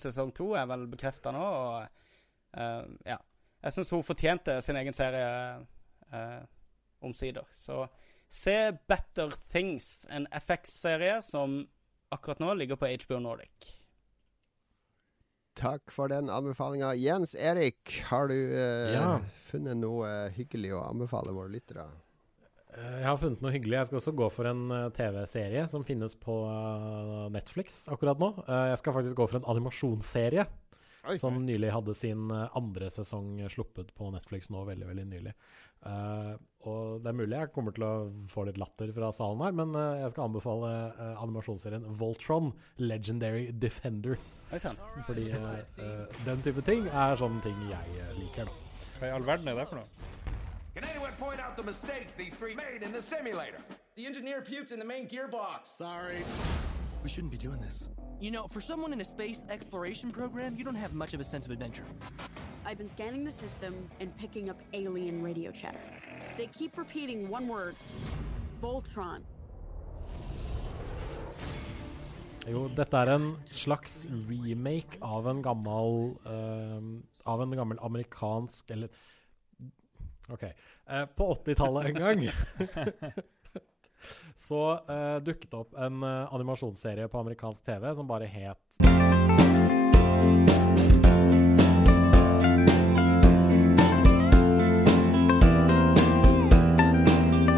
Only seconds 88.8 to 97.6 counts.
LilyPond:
<<
  \new Staff \with { instrumentName = "Pedal steel guitar" } { \time 4/4 \key f \major \tempo 4 = 109 f''16 d''16 c''16 a'16 g'16 f'16 f'2~ f'16 r16 | r4. d''4 f''16 g''8. f''8 | r4 a'16 c''16 d''16 f''2 c''16 | d''8 c''8 c''4 r8 a''16 g''4 d''16 | }
  \new Staff \with { instrumentName = "Clean electric guitar" } { \time 4/4 \key f \major <f a c' g'>2 <f a c' g'>2 | f8 a8 e'8 c'8 f8 a8 c'8 e'8 | f8 a8 e'8 c'8 f8 a8 c'8 e'8 | e8 bes8 g'8 c'8 e8 bes8 c'8 g'8 | }
  \new Staff \with { instrumentName = "Steel-string acoustic guitar" } { \time 4/4 \key f \major <f, c f a c' g'>8 <f a c' g'>8 <f, c f a c' g'>8 <f a c' g'>8 <f a c' g'>8 <f a c' g'>8 <f, c f a c' g'>8 <f a c' g'>8 | <f, c e a c' a'>8 <e a c' a'>8 <f, c e a c' a'>8 <e a c' a'>8 <e a c' a'>8 <e a c' a'>8 <f, c e a c' a'>8 <e a c' a'>8 | <f, c e a c' a'>8 <e a c' a'>8 <f, c e a c' a'>8 <e a c' a'>8 <e a c' a'>8 <e a c' a'>8 <f, c e a c' a'>8 <e a c' a'>8 | <e bes c' g'>8 <bes c' g'>8 <e bes c' g'>8 <bes c' g'>8 <e bes c' g'>8 <bes c' g'>8 <e bes c' g'>8 <bes c' g'>8 | }
  \new Staff \with { instrumentName = "Picked electric bass" } { \clef bass \time 4/4 \key f \major f,4 f,8 r8 f,2 | f,2 f,2 | f,2 f,2 | e,2 e,2 | }
  \new DrumStaff \with { instrumentName = "Drums" } \drummode { \time 4/4 <hh bd>8 hh8 <hh sn>16 sn16 hh8 <hh bd>8 hh8 <hh sn>8 sn16 bd16 | <hh bd>8 hh8 <hh sn>8 <hh bd>8 <hh bd>8 hh8 <hh sn>8 hh8 | <hh bd>8 hh8 <hh sn>8 <hh bd>8 <hh bd>8 hh8 <hh sn>8 hh8 | <hh bd>8 hh8 <hh sn>8 <hh bd>8 <hh bd>8 hh8 <hh sn>8 hh8 | }
>>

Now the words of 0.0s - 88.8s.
sesong to, er vel bekrefta nå. Og eh, ja. Jeg syns hun fortjente sin egen serie eh, omsider. Så se Better Things, en FX-serie som akkurat nå ligger på HBO Nordic. Takk for den anbefalinga. Jens Erik, har du eh, Ja. funnet noe hyggelig å anbefale våre lyttere? Eh, Jeg har funnet noe hyggelig. Jeg skal også gå for en eh, TV-serie som finnes på eh, Netflix akkurat nå. Eh, Jeg skal faktisk gå for en animasjonsserie som nylig hadde sin andre sesong sluppet på Netflix nå, veldig, veldig nylig. Eh, og det er mulig jeg kommer til å få litt latter fra salen her, men jeg skal anbefale animasjonsserien Voltron, Legendary Defender. Fordi den type ting er sånne ting jeg liker, da. Hva i all verden er det for noe? Can anyone point out the mistakes these three made in the simulator? The engineer puked in the main gearbox. Sorry. We shouldn't be doing this. You know, for someone in a space exploration program, you don't have much of a sense of adventure. I've been scanning the system and picking up alien radio chatter. They keep repeating one word Voltron. Jo, dette er en slags remake av en gammel eh, Av en gammel amerikansk Eller OK. Eh, på 80-tallet en gang så eh, dukket det opp en eh, animasjonsserie på amerikansk TV som bare het